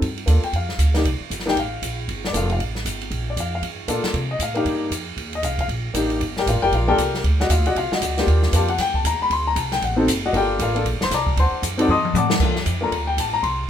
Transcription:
0.01 G2, kick, ride
0.18 ride
0.26 D#2 A#3 D4 F4 A4, kick, hi-hat pedal, ride
0.43 G5, muted upright bass stroke, ride
0.53 F2 F5, kick, ride
0.69 snare
0.79 D2, kick, hi-hat pedal, ride
0.94 A#3 D4 D#4 G4, snare, ride
1.04 C2, kick, ride
1.20 muted upright bass stroke
1.30 G1, kick, hi-hat pedal, ride
1.40 snare
1.46 A#3 D4 D#4 G4 G5, snare
1.56 A1 F5, kick, ride
1.82 A#1, kick, hi-hat pedal, ride
2.08 G1, kick, ride
2.25 D5, snare
2.33 F1 A#3 D4 F4 A4, kick, hi-hat pedal, ride
2.37 F5
2.50 F5, ride
2.59 A1, kick, ride
2.75 snare
2.85 G1, kick, hi-hat pedal, ride
3.01 ride
3.11 A#1, kick, ride
3.30 D5
3.37 F2 F5, kick, hi-hat pedal, ride
3.55 F5
3.62 G2, kick, ride
3.88 A#2 A#3 D4 F4 A4, kick, hi-hat pedal, ride
4.04 muted upright bass stroke, snare, ride
4.14 C3, kick, ride
4.31 D#5
4.39 A2 F5, kick, hi-hat pedal, ride
4.54 A#3 D4 D#4 G4 F5, ride
4.65 G2, kick, ride
4.91 F2, kick, hi-hat pedal, ride
5.17 D#2, kick, ride
5.33 D#5, ride
5.42 C2 F5, kick, hi-hat pedal, ride
5.58 F5, kick, ride
5.68 A#1, kick, ride
5.94 A1 A#3 D4 D#4 G4, kick, hi-hat pedal, ride
6.10 ride
6.20 G1, kick, ride
6.37 G4 A#4 D5 G5, snare
6.46 A1 F4 A#4 D5 F5, kick, hi-hat pedal, ride
6.55 G1
6.62 F1 G4 A#4 D5 G5
6.72 A#1 F4 A#4 D5 F5, kick, ride
6.88 A#3 D4 F4 G4 A4 A#4 D5 G5
6.98 C2, kick, hi-hat pedal, ride
7.14 snare
7.24 D2, kick, ride
7.40 F#4 D5 D#5 F#5, snare
7.49 D#2 F4 F5, kick, hi-hat pedal, ride
7.59 D2
7.66 C2 F#4 D5 D#5 F#5, ride
7.75 C2 F4 F5, kick, ride
7.92 F#4 D5 D#5 F#5, muted upright bass stroke, snare
8.01 D2, kick, hi-hat pedal, ride
8.18 A#3 D4 F4 G4, snare, ride
8.27 D#2, kick, ride
8.43 snare
8.53 F2 A#3 D4 F4 G4 A5, kick, hi-hat pedal, ride
8.68 F#5, ride
8.78 G2 G5, kick, snare, ride
8.94 A5, kick
9.04 D#2 A#5, kick, hi-hat pedal, ride
9.20 B5, muted upright bass stroke
9.30 D2 C6, kick, ride
9.47 A#5
9.56 C2 A5, kick, hi-hat pedal, ride
9.72 G5, snare, ride
9.82 A1 F#5, kick, ride
9.96 C4 D#4 F#4 A4
10.07 F#1, kick, hi-hat pedal, ride
10.26 F#4 D5 D#5 F#5
10.33 G1 A#3 D4 F4 G4 A4 A#4 G5, kick, ride
10.37 D5
10.59 A1 F4 A#4 D5 F5, kick, hi-hat pedal, ride
10.75 A#3 D4 F4 A4, ride
10.85 A#1, kick, ride
10.94 G1
11.01 F1 C5 C6, snare
11.11 C2 D5 A#5 D6, kick, snare, hi-hat pedal, ride
11.15 A5
11.27 kick
11.37 D2 C5 F#5 A5 C6, kick, ride
11.52 muted upright bass stroke
11.62 F#2, kick, hi-hat pedal, ride
11.77 C4 D#4 F#4 A4 D5 F#5 D6, ride
11.82 A5
11.88 G2 D#5 A5 C6 D#6, high tom
12.05 high tom
12.14 A2 F#5 D6, hi-hat pedal, high tom
12.18 D5 A5
12.30 snare
12.40 G2 A#3 D4 F4 A4, kick, crash
12.56 snare
12.66 F2, kick, hi-hat pedal, ride
12.81 A#3 D4 F4 A4 A#5
12.91 D2, kick, ride
13.07 G5
13.17 A1 A5, kick, hi-hat pedal, ride
13.33 A#5
13.43 C2 C6, kick, ride

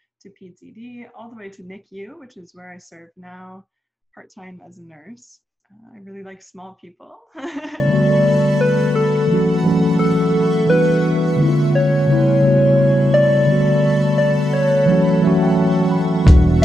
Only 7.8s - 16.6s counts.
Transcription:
Already playing: C#3 G3 A3 B3 C#4 E4 A4 D5 A5 B5
7.87 D3 G3 A3 F#5
7.92 B3 F#4
8.61 B4
8.95 A4
9.27 E3 F#3 A3 A4 E5 C#6
9.32 C#4 F#4
9.63 E3 F#3 A3
9.67 C#4 A4
9.99 A4
10.66 E3 G3 B3 B4
10.70 D4 F#4
11.36 D3 G#3 A#3
11.41 C4 E4
11.48 F4
11.75 C#5
12.07 C#3 G3 A3 A4 A5 B5 C#6
12.11 B3 E4
12.42 C#3 G3 A3
12.46 B3 F#4
13.14 D5
13.46 D3 G3 A3 F#5
13.51 B3 F#4
14.18 D5
14.53 C#5
14.86 E3 F#3 A3 E5 F#5 C#6
14.90 C#4 F#4
15.21 E3 F#3 A3 E5
15.26 C#4 F#4
15.43 G5
15.59 A5
15.92 B5
16.24 E1 E3 G3 B3, kick, closed hi-hat
16.28 D4 F#4

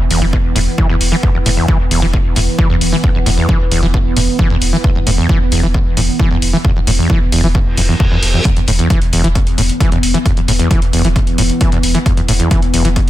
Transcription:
Already playing: E3 B3
0.10 E1 E2, open hi-hat
0.22 E1 E3
0.33 B2, kick
0.44 E1
0.55 E1 A2, open hi-hat
0.78 E3, kick
0.89 E1 E2
1.01 E1, open hi-hat
1.12 E3
1.23 E2, kick
1.34 E1 E2
1.46 E1 A2, open hi-hat
1.57 E2
1.68 E3, kick
1.80 E1
1.91 E1 E2, open hi-hat
2.02 E1 E3
2.13 B2, kick
2.25 E1
2.36 E1 A2, open hi-hat
2.58 E3, kick
2.70 E1 E2
2.81 E1, open hi-hat
2.92 E3
3.04 E2, kick
3.15 E1 E2
3.26 E1 A2, open hi-hat
3.38 E2
3.49 E3, kick
3.60 E1
3.71 E1 E2, open hi-hat
3.83 E1 E3
3.94 B2, kick
4.05 E1
4.16 E1 A2, open hi-hat
4.39 E3, kick
4.50 E1 E2
4.62 E1, open hi-hat
4.73 E3
4.84 E2, kick
4.95 E1 E2
5.07 E1 A2, open hi-hat
5.18 E2
5.29 E3, kick
5.41 E1
5.52 E1 E2, open hi-hat
5.63 E1 E3
5.74 B2, kick
5.86 E1
5.97 E1 A2, open hi-hat
6.19 E3, kick
6.31 E1 E2
6.42 E1, open hi-hat
6.53 E3
6.65 E2, kick
6.76 E1 E2
6.87 E1 A2, open hi-hat
6.99 E2
7.10 E3, kick
7.21 E1
7.32 E1 E2, open hi-hat
7.44 E1 E3
7.55 B2, kick, reverse cymbal
7.66 E1
7.77 E1 F2, open hi-hat
7.89 E2
8.00 E2, kick
8.11 E1 E2
8.22 E1, open hi-hat
8.34 E2
8.45 E2 E3 B3, kick, closed hi-hat
8.56 E1 E2, closed hi-hat
8.68 E1 A2, open hi-hat
8.79 E2, closed hi-hat
8.90 E3, kick, closed hi-hat
9.01 E1, closed hi-hat
9.13 E1 E2, open hi-hat
9.24 E1 E3, closed hi-hat
9.35 B2, kick, closed hi-hat
9.47 E1, closed hi-hat
9.58 E1 A2, open hi-hat
9.69 closed hi-hat
9.80 E3, kick, closed hi-hat
9.92 E1 E2, closed hi-hat
10.03 E1, open hi-hat
10.14 E3, closed hi-hat
10.25 E2, kick, closed hi-hat
10.37 E1 E2, closed hi-hat
10.48 E1 A2, open hi-hat
10.59 E2, closed hi-hat
10.71 E3, kick, closed hi-hat
10.82 E1, closed hi-hat
10.93 E1 E2, open hi-hat
11.05 E1 E3, closed hi-hat
11.16 B2, kick, closed hi-hat
11.27 E1, closed hi-hat
11.38 E1 A2, open hi-hat
11.50 closed hi-hat
11.61 E3, kick, closed hi-hat
11.72 E1 E2, closed hi-hat
11.83 E1, open hi-hat
11.95 E3, closed hi-hat
12.06 E2, kick, closed hi-hat
12.17 E1 E2, closed hi-hat
12.28 E1 A2, open hi-hat
12.40 E2, closed hi-hat
12.51 E3, kick, closed hi-hat
12.62 E1, closed hi-hat
12.74 E1 E2, open hi-hat
12.85 E1 E3, closed hi-hat
12.96 B2, kick, closed hi-hat

